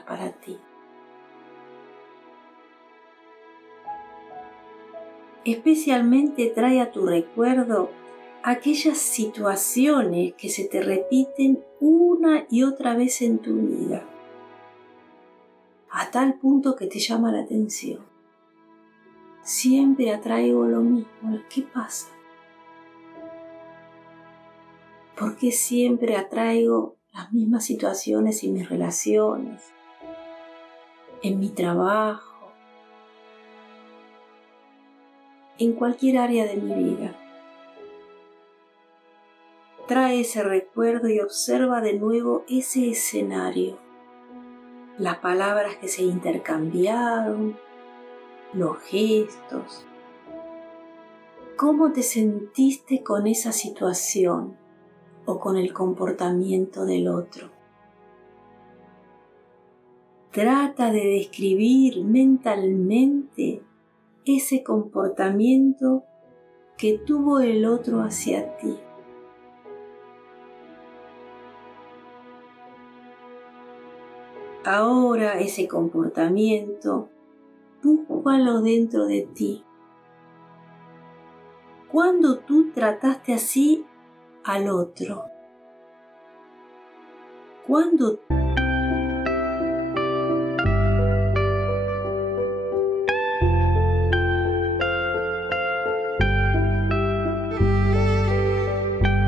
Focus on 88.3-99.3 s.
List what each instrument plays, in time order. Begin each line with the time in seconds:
Already playing: fingered electric bass C2, felt piano C3 E4, pedal steel guitar A5
88.56 felt piano C4, pedal steel guitar G5
88.90 felt piano E4
89.26 felt piano G4, pedal steel guitar E5
89.60 felt piano E4
89.94 felt piano G4, pedal steel guitar D5
90.29 felt piano E4
90.59 pedal steel guitar F5
90.64 fingered electric bass G1, felt piano G3, pedal steel guitar E5
90.99 felt piano B4
91.33 felt piano G4, pedal steel guitar D5
91.68 felt piano B4
92.04 felt piano G4
92.37 felt piano B4
92.72 felt piano G4
93.08 felt piano B4, pedal steel guitar A5
93.41 fingered electric bass F1, felt piano F3
93.76 felt piano A4
94.10 felt piano F4, pedal steel guitar G5
94.45 felt piano A4
94.79 felt piano C5, pedal steel guitar F5
95.14 felt piano A4
95.49 felt piano C5, pedal steel guitar F5
95.86 felt piano A4
96.19 fingered electric bass G1, felt piano G3, pedal steel guitar G5
96.54 felt piano E4
96.89 felt piano G4, pedal steel guitar E5
97.25 felt piano E4
97.51 cello A4
97.57 fingered electric bass G1, felt piano G3, cello G4
97.92 cello A4, felt piano D5
98.28 cello G4, felt piano B4
98.67 felt piano D5
99.01 fingered electric bass G1, felt piano G3
99.05 pedal steel guitar G5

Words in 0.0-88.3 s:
para ti. Especialmente trae a tu recuerdo aquellas situaciones que se te repiten una y otra vez en tu vida, a tal punto que te llama la atención. Siempre atraigo lo mismo. ¿Qué pasa? ¿Por qué siempre atraigo las mismas situaciones y mis relaciones? En mi trabajo, en cualquier área de mi vida. Trae ese recuerdo y observa de nuevo ese escenario, las palabras que se intercambiaron, los gestos. ¿Cómo te sentiste con esa situación? o con el comportamiento del otro. Trata de describir mentalmente ese comportamiento que tuvo el otro hacia ti. Ahora ese comportamiento, búscalo dentro de ti. Cuando tú trataste así al otro. Cuando